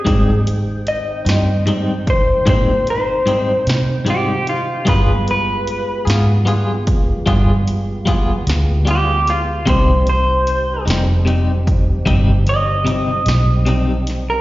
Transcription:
<<
  \new Staff \with { instrumentName = "Clean electric guitar" } { \time 12/8 \key c \minor \tempo 4. = 50 aes'8 r8 ees''4. c''8 c''8 c''4 r8 g'8 f'8 | b'8 b'4 r2. r8 g'8 f'8 | c''8 c''4 r2 ees''2~ ees''16 bes'16 | }
  \new Staff \with { instrumentName = "Tonewheel organ" } { \time 12/8 \key c \minor <ees c' ees' g''>1. | <aes b f' g'>1. | <g c' ees' g'>1. | }
  \new Staff \with { instrumentName = "Clean electric guitar" } { \time 12/8 \key c \minor <aes, g c' ees'>8 r4 <g c' ees'>8 <aes, g c' ees'>8 r8 <aes, g c' ees'>8 r8 <aes, g c' ees'>8 r8 <aes, g c' ees'>8 r8 | <g b f' aes'>8 r4 <b f' aes'>8 <g b f' aes'>8 r8 <g b f' aes'>8 r8 <g b f' aes'>8 r8 <g b f' aes'>8 r8 | <c g c' ees'>8 r4 <g c' ees'>8 <c g c' ees'>8 r8 <c g c' ees'>8 r8 <c g c' ees'>8 r8 <c g c' ees'>8 r8 | }
  \new Staff \with { instrumentName = "Fingered electric bass" } { \clef bass \time 12/8 \key c \minor aes,4. g,4. bes,4. c4. | g,4. aes,4. g,4. d,4. | c,4. f,,4. g,,4. b,,4. | }
  \new DrumStaff \with { instrumentName = "Drums" } \drummode { \time 12/8 <hh bd>8 hh8 hh8 <hh sn>8 hh8 <hh bd>8 <hh bd>8 hh8 hh8 <hh sn>8 hh8 hh8 | <hh bd>8 hh8 hh8 <hh sn>8 hh8 <hh bd>8 <hh bd>8 hh8 <hh bd>8 <hh sn>8 hh8 <hh sn>8 | <hh bd>8 hh8 hh8 <hh sn>8 hh8 <hh bd>8 <hh bd>8 hh8 hh8 <hh sn>8 hh8 <hh sn>8 | }
>>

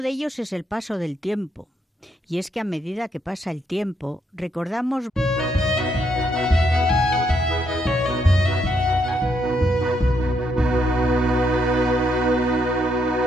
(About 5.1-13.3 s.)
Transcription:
<<
  \new Staff \with { instrumentName = "Violin" } { \time 7/8 \key b \major \tempo 4 = 154 cis''8 dis''8 dis''8 e''32 fis''32 e''16 fis''4 fis''32 e''32 fis''16 | e''8 fis''8 gis''8 fis''8 e''4 dis''8 | cis''8 dis''8 dis''8 e''8 fis''4 fis''32 gis''32 fis''16 | b'2. r8 |
b'2.~ b'8~ | b'2.~ b'8 | }
  \new Staff \with { instrumentName = "Accordion" } { \time 7/8 \key b \major r8 <b dis' fis' b'>8 r8 <b dis' fis' b'>8 r8 <b dis' fis' b'>8 <b dis' fis' b'>8 | r8 <b e' gis' b'>8 r8 <b e' gis' b'>8 r8 <b e' gis' b'>8 <b e' gis' b'>8 | r8 <b dis' fis' b'>8 r8 <b dis' fis' b'>8 r8 <b dis' fis' b'>8 <b dis' fis' b'>8 | r8 <b dis' fis' b'>8 r8 <b dis' fis' b'>8 r8 <b dis' fis' b'>8 <b dis' fis' b'>8 |
<b dis' fis' b'>2.~ <b dis' fis' b'>8~ | <b dis' fis' b'>2.~ <b dis' fis' b'>8 | }
  \new Staff \with { instrumentName = "Upright bass" } { \clef bass \time 7/8 \key b \major b,,4 fis,8 r8 b,,4. | e,4 b,,8 r8 e,4. | b,,4 fis,8 r8 b,,4. | b,,4 fis,8 r8 b,,4. |
b,,2.~ b,,8~ | b,,2.~ b,,8 | }
>>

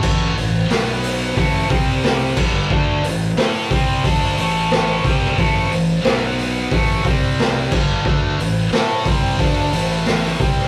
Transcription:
<<
  \new Staff \with { instrumentName = "Distorted electric guitar" } { \clef bass \time 4/4 \key a \dorian \tempo 4 = 90 <a, e a>8 <a, e>8 <b, fis b>4 <a, e a>8 <c g c'>4 <g, d g>8 | <d a d'>8 <a, e>8 <a e' a'>8 <c g c'>8 <d a d'>8 <a, e a>4 <c g c'>8 | <a, e a>8 <a, e>8 <b, fis b>4 <a, e a>8 <c g c'>4 <g, d g>8 | <d a d'>8 <a, e>8 <a e' a'>8 <c g c'>8 <d a d'>8 <a, e a>4 <c g c'>8 | }
  \new Staff \with { instrumentName = "Overdriven electric guitar" } { \clef bass \time 4/4 \key a \dorian <a, e a>8 <a, e>8 <b, fis b>4 <a, e a>8 <c g c'>4 <g, d g>8 | <d a d'>8 <a, e>8 <a e' a'>8 <c g c'>8 <d a d'>8 <a, e a>4 <c g c'>8 | <a, e a>8 <a, e>8 <b, fis b>4 <a, e a>8 <c g c'>4 <g, d g>8 | <d a d'>8 <a, e>8 <a e' a'>8 <c g c'>8 <d a d'>8 <a, e a>4 <c g c'>8 | }
  \new Staff \with { instrumentName = "Fingered electric bass" } { \clef bass \time 4/4 \key a \dorian a,,8 a,,8 b,,4 a,,8 c,4 g,,8 | d,8 a,,8 a,8 c,8 d,8 a,,4 c,8 | a,,8 a,,8 b,,4 a,,8 c,4 g,,8 | d,8 a,,8 a,8 c,8 d,8 a,,4 c,8 | }
  \new DrumStaff \with { instrumentName = "Drums" } \drummode { \time 4/4 <cymc bd>8 hho8 <hho sn>8 hho8 <hho bd>8 <hho bd>8 <hho sn>8 <cymc bd>8 | bd8 hho8 <hho sn>8 <hho bd>8 <hho bd>8 hho8 <hho sn>16 sn16 <hho bd>16 sn16 | <hho bd>8 hho8 <hho sn>8 hho8 <hho bd>8 <hho bd>8 <hho sn>8 <cymc bd>8 | bd8 hho8 <hho sn>8 <hho bd>8 <hho bd>8 hho8 <hho sn>16 sn16 <hho bd>16 sn16 | }
>>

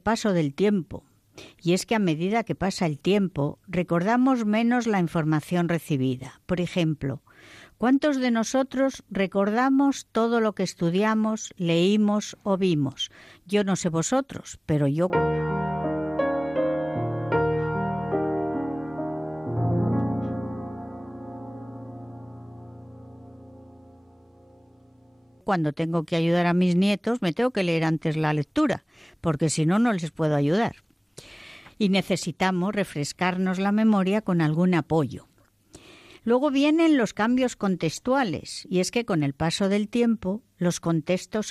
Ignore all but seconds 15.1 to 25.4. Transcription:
<<
  \new Staff \with { instrumentName = "Grand piano" } { \time 3/4 \key bes \dorian \tempo 4 = 66 bes'4. des''8 c''4 | bes'4 g'4. r8 | <bes,, f, f aes bes des'>2.~ | <bes,, f, f aes bes des'>2. | }
  \new Staff \with { instrumentName = "Grand piano" } { \time 3/4 \key bes \dorian ees,8 g8 ees'8 des'8 ees'8 bes,8 | ees,8 g8 ees'8 des'8 ees'8 bes,8 | r2. | r2. | }
>>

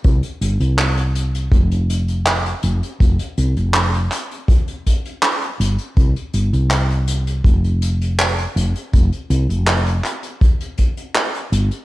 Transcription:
<<
  \new Staff \with { instrumentName = "Fretless electric bass" } { \clef bass \time 4/4 \key f \mixolydian \tempo 4 = 81 c,16 r16 g,,16 c,4~ c,16 f,,4~ f,,16 r16 f,,16 r16 | f,,16 r16 c,16 f,,8. r2 g,,16 r16 | c,16 r16 g,,16 c,4~ c,16 f,,4~ f,,16 r16 f,,16 r16 | f,,16 r16 c,16 f,,8. r2 g,,16 r16 | }
  \new DrumStaff \with { instrumentName = "Drums" } \drummode { \time 4/4 <hh bd>16 hh16 hh16 hh16 <hc hh>16 hh16 hh16 hh16 <hh bd>16 hh16 hh16 hh16 <hc hh>16 hh16 hh16 hh16 | <hh bd>16 hh16 hh16 hh16 <hc hh>16 hh16 <hc hh>16 hh16 <hh bd>16 hh16 <hh bd>16 hh16 <hc hh>16 hh16 hh16 hh16 | <hh bd>16 hh16 hh16 hh16 <hc hh>16 hh16 hh16 hh16 <hh bd>16 hh16 hh16 hh16 <hc hh>16 hh16 hh16 hh16 | <hh bd>16 hh16 hh16 hh16 <hc hh>16 hh16 <hc hh>16 hh16 <hh bd>16 hh16 <hh bd>16 hh16 <hc hh>16 hh16 hh16 hh16 | }
>>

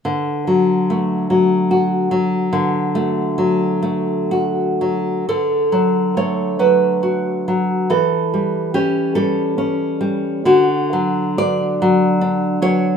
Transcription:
\new Staff \with { instrumentName = "Nylon-string guitar" } { \time 6/8 \key d \major \tempo 4. = 46 << { r2. | r2. | a'4 cis''8 b'4. | a'4 g'8 a'4. |
fis'4 d''4. cis''8 | } \\ { d8 fis8 a8 fis8 fis'8 fis8 | d8 a8 fis8 a8 fis'8 fis8 | d8 fis8 a8 fis8 fis'8 fis8 | e8 g8 cis'8 g8 cis'8 g8 |
d8 fis8 d'8 fis8 d'8 fis8 | } >> }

